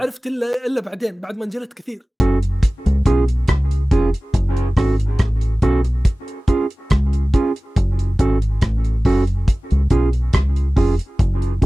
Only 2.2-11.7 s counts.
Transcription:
2.20 2.60 F#1 medium
2.20 2.37 C#4 medium
2.20 2.38 F#4 medium
2.20 2.38 A4 medium
2.20 kick medium
2.20 closed hi-hat medium
2.43 closed hi-hat medium
2.63 kick loud
2.63 closed hi-hat loud
2.86 3.04 C#2 medium
2.86 closed hi-hat soft
3.06 3.45 B1 medium
3.06 3.23 C#4 medium
3.06 3.23 F4 medium
3.06 3.24 G#4 loud
3.06 kick medium
3.06 closed hi-hat medium
3.28 closed hi-hat soft
3.48 3.88 C#2 medium
3.48 kick loud
3.48 cross-stick loud
3.48 closed hi-hat medium
3.71 closed hi-hat medium
3.91 4.12 F1 medium
3.91 4.09 C#4 medium
3.91 4.09 F4 medium
3.91 4.09 G#4 loud
3.91 kick medium
3.91 closed hi-hat medium
4.14 closed hi-hat medium
4.34 4.74 F#1 loud
4.34 kick loud
4.34 closed hi-hat medium
4.57 closed hi-hat medium
4.77 5.16 G#1 medium
4.77 4.95 C#4 medium
4.77 4.95 F#4 medium
4.77 4.95 A4 medium
4.77 kick medium
4.77 cross-stick medium
4.77 open hi-hat soft
5.00 closed hi-hat medium
5.19 5.59 A1 medium
5.19 kick loud
5.19 cross-stick loud
5.19 closed hi-hat medium
5.41 closed hi-hat medium
5.62 6.02 B1 loud
5.62 5.80 C#4 medium
5.62 5.80 F#4 loud
5.62 5.80 A4 loud
5.62 kick medium
5.62 closed hi-hat medium
5.84 muted clean electric guitar stroke soft
5.84 closed hi-hat medium
6.05 kick loud
6.05 closed hi-hat loud
6.28 closed hi-hat soft
6.48 6.65 C#4 medium
6.48 6.66 F4 medium
6.48 6.66 G#4 medium
6.48 kick medium
6.48 closed hi-hat medium
6.70 closed hi-hat soft
6.90 7.31 C#2 medium
6.90 kick loud
6.90 cross-stick loud
6.90 closed hi-hat medium
7.13 closed hi-hat medium
7.34 7.51 C#4 medium
7.34 7.51 F4 medium
7.34 7.52 G#4 medium
7.34 kick loud
7.34 closed hi-hat medium
7.56 closed hi-hat medium
7.76 8.16 F#1 loud
7.76 kick loud
7.76 closed hi-hat medium
7.99 closed hi-hat soft
8.19 8.59 G#1 medium
8.19 8.37 C#4 medium
8.19 8.37 F#4 medium
8.19 8.38 A4 medium
8.19 kick medium
8.19 closed hi-hat medium
8.42 closed hi-hat medium
8.61 9.02 A1 medium
8.61 kick loud
8.61 cross-stick loud
8.61 closed hi-hat medium
8.84 closed hi-hat medium
9.05 9.45 F#1 medium
9.05 9.23 C#4 medium
9.05 9.23 F#4 loud
9.05 9.23 A4 medium
9.05 kick medium
9.05 open hi-hat medium
9.27 closed hi-hat medium
9.48 kick loud
9.48 closed hi-hat loud
9.71 9.90 C#2 medium
9.71 closed hi-hat soft
9.90 10.30 B1 medium
9.90 10.08 C#4 medium
9.90 10.08 F4 medium
9.90 10.09 G#4 medium
9.90 kick medium
9.90 closed hi-hat medium
10.13 closed hi-hat soft
10.33 10.73 C#2 medium
10.33 kick loud
10.33 cross-stick loud
10.33 closed hi-hat medium
10.56 closed hi-hat medium
10.76 10.98 F1 medium
10.76 10.94 C#4 medium
10.76 10.94 F4 medium
10.76 10.94 G#4 medium
10.76 kick medium
10.76 open hi-hat medium
10.99 closed hi-hat medium
11.19 11.59 F#1 loud
11.19 kick loud
11.19 closed hi-hat medium
11.42 closed hi-hat soft
11.61 11.65 C#4 medium
11.61 11.65 F#4 medium
11.61 kick medium
11.61 closed hi-hat medium

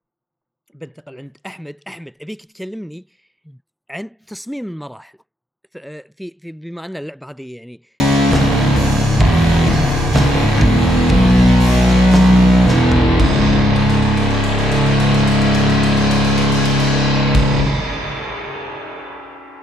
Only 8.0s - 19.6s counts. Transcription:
8.00 8.27 C#2 loud
8.00 8.30 C#3 loud
8.00 8.31 G#3 loud
8.00 8.31 C#4 loud
8.31 8.73 C#1 loud
8.31 8.74 C#2 loud
8.31 8.75 G#2 loud
8.31 8.75 C#3 loud
8.31 snare loud
8.31 open hi-hat medium
8.76 9.18 C#1 medium
8.76 9.12 C#2 medium
8.76 9.12 G#2 medium
8.76 open hi-hat medium
9.20 9.64 E1 loud
9.20 9.66 E2 loud
9.20 9.66 B2 loud
9.20 9.66 E3 loud
9.20 kick loud
9.20 open hi-hat medium
9.66 10.11 C#1 medium
9.66 10.05 C#2 medium
9.66 10.05 G#2 medium
9.66 open hi-hat medium
10.13 10.59 C#1 loud
10.13 10.61 C#2 medium
10.13 10.61 G#2 loud
10.13 10.61 C#3 loud
10.13 snare loud
10.13 open hi-hat medium
10.61 11.07 E1 medium
10.61 11.10 E2 medium
10.61 11.10 B2 loud
10.61 11.10 E3 loud
10.61 kick loud
10.61 open hi-hat medium
11.09 12.61 B1 loud
11.09 12.65 B2 medium
11.09 12.65 F#3 medium
11.09 12.65 B3 loud
11.09 kick loud
11.09 open hi-hat medium
11.60 open hi-hat medium
11.88 snare soft
12.11 snare loud
12.11 open hi-hat medium
12.65 13.16 E1 loud
12.65 13.19 E2 loud
12.65 13.19 B2 loud
12.65 13.19 E3 loud
12.65 snare medium
12.92 floor tom medium
13.19 17.53 C#1 loud
13.19 17.57 C#2 loud
13.19 17.58 G#2 loud
13.19 kick loud
13.19 crash medium
13.24 17.59 C#3 loud
13.76 crash medium
13.89 ride medium
14.02 crash medium
14.17 ride medium
14.30 crash medium
14.44 ride medium
14.58 crash medium
14.71 ride medium
14.86 crash medium
15.00 ride medium
15.14 crash medium
15.27 ride medium
15.41 crash medium
15.55 ride medium
15.69 crash medium
15.83 ride medium
15.97 crash medium
16.11 ride medium
16.24 crash medium
16.38 ride medium
16.52 crash medium
16.65 ride medium
16.80 crash medium
17.35 kick loud
17.35 crash loud

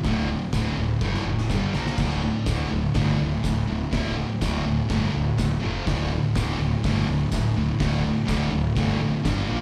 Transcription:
0.04 0.34 D1 loud
0.04 0.28 D2 medium
0.04 0.28 A2 medium
0.04 0.28 D3 loud
0.04 kick loud
0.04 snare loud
0.04 open hi-hat medium
0.29 0.51 D2 medium
0.29 0.51 A2 medium
0.52 0.68 D1 medium
0.52 0.75 D2 medium
0.52 0.76 A2 medium
0.52 0.76 D3 loud
0.52 kick loud
0.52 snare loud
0.52 open hi-hat medium
0.52 tambourine medium
0.77 0.92 D1 medium
0.77 0.99 D2 medium
0.77 0.99 A2 medium
1.01 1.16 G1 medium
1.01 1.24 D2 medium
1.01 1.25 A2 medium
1.01 1.25 D3 medium
1.01 kick loud
1.01 snare medium
1.14 snare medium
1.25 1.40 F1 medium
1.25 1.47 D2 medium
1.25 1.48 A2 medium
1.38 snare medium
1.50 1.65 G1 medium
1.50 1.73 G2 medium
1.50 1.73 D3 loud
1.50 1.73 G3 loud
1.50 kick medium
1.50 snare medium
1.50 tambourine medium
1.74 1.89 A#1 medium
1.74 1.97 A#2 medium
1.74 1.97 F3 loud
1.74 1.98 A#3 loud
1.74 snare loud
1.87 snare medium
1.98 2.28 D1 medium
1.98 2.21 D2 medium
1.98 2.21 A2 medium
1.98 2.22 D3 loud
1.98 kick loud
1.98 snare loud
1.98 crash loud
2.22 2.44 D2 medium
2.22 2.44 A2 medium
2.46 2.61 D1 medium
2.46 2.70 D2 medium
2.46 2.70 A2 medium
2.46 2.70 D3 medium
2.46 kick loud
2.46 snare loud
2.46 open hi-hat medium
2.46 tambourine loud
2.71 2.86 D1 medium
2.71 2.93 D2 medium
2.71 2.93 A2 medium
2.94 3.10 G1 loud
2.94 3.18 D2 medium
2.94 3.18 A2 medium
2.94 3.18 D3 loud
2.94 kick loud
2.94 snare loud
2.94 open hi-hat medium
3.19 3.35 D1 medium
3.19 3.41 D2 medium
3.19 3.41 A2 medium
3.43 3.59 D1 medium
3.43 3.65 D2 medium
3.43 3.65 A2 medium
3.43 kick loud
3.43 snare loud
3.43 open hi-hat medium
3.43 tambourine loud
3.68 3.84 D1 medium
3.68 3.90 D2 medium
3.68 3.90 A2 medium
3.91 4.22 D1 medium
3.91 4.15 D2 medium
3.91 4.15 A2 medium
3.91 4.15 D3 loud
3.91 kick loud
3.91 snare loud
3.91 open hi-hat medium
4.16 4.38 D2 medium
4.16 4.39 A2 medium
4.41 4.56 D1 medium
4.41 4.64 D2 medium
4.41 4.64 A2 medium
4.41 4.64 D3 medium
4.41 kick loud
4.41 snare loud
4.41 open hi-hat medium
4.41 tambourine loud
4.65 4.80 D1 medium
4.65 4.87 D2 medium
4.65 4.87 A2 medium
4.89 5.04 G1 loud
4.89 5.12 D2 medium
4.89 5.12 A2 medium
4.89 5.13 D3 loud
4.89 kick loud
4.89 snare loud
4.89 open hi-hat medium
5.13 5.29 D1 medium
5.13 5.35 D2 medium
5.13 5.35 A2 medium
5.38 5.53 D1 medium
5.38 5.60 D2 medium
5.38 5.60 A2 medium
5.38 kick loud
5.38 snare loud
5.38 open hi-hat medium
5.38 tambourine loud
5.61 5.78 F1 medium
5.61 5.84 F2 medium
5.61 5.85 C3 medium
5.61 5.85 F3 loud
5.86 6.17 D1 loud
5.86 6.09 D2 medium
5.86 6.09 A2 medium
5.86 6.10 D3 medium
5.86 kick loud
5.86 snare loud
5.86 open hi-hat medium
6.11 6.33 D2 medium
6.11 6.33 A2 medium
6.35 6.50 D1 medium
6.35 6.58 D2 medium
6.35 6.58 A2 medium
6.35 6.59 D3 medium
6.35 kick loud
6.35 snare loud
6.35 open hi-hat medium
6.35 tambourine loud
6.59 6.74 D1 medium
6.59 6.81 D2 medium
6.59 6.81 A2 medium
6.84 6.99 G1 loud
6.84 7.06 D2 medium
6.84 7.07 A2 loud
6.84 7.07 D3 medium
6.84 kick loud
6.84 snare loud
6.84 open hi-hat medium
7.07 7.22 D1 medium
7.07 7.30 D2 medium
7.07 7.30 A2 medium
7.32 7.47 D1 medium
7.32 7.53 D2 medium
7.32 7.54 A2 medium
7.32 kick medium
7.32 snare loud
7.32 open hi-hat medium
7.32 tambourine loud
7.55 7.70 D1 medium
7.55 7.78 D2 medium
7.55 7.78 A2 medium
7.79 8.10 D1 medium
7.79 8.02 D2 medium
7.79 8.03 A2 medium
7.79 8.03 D3 loud
7.79 kick loud
7.79 snare loud
7.79 open hi-hat medium
8.04 8.24 D2 medium
8.04 8.25 A2 medium
8.26 8.43 D1 medium
8.26 8.49 D2 medium
8.26 8.50 A2 medium
8.26 8.50 D3 medium
8.26 kick loud
8.26 snare loud
8.26 open hi-hat medium
8.26 tambourine loud
8.50 8.67 D1 medium
8.50 8.73 D2 medium
8.50 8.74 A2 medium
8.76 8.92 G1 medium
8.76 8.99 D2 medium
8.76 8.99 A2 medium
8.76 9.00 D3 loud
8.76 kick loud
8.76 snare loud
8.76 open hi-hat medium
9.01 9.16 A1 medium
9.01 9.23 D2 medium
9.01 9.23 A2 medium
9.24 9.40 G1 medium
9.24 9.47 G2 medium
9.24 9.48 D3 medium
9.24 9.48 G3 loud
9.24 kick loud
9.24 snare loud
9.24 open hi-hat medium
9.24 tambourine medium
9.48 9.61 A#1 medium
9.48 9.61 A#2 medium
9.48 9.61 F3 loud
9.48 9.61 A#3 loud

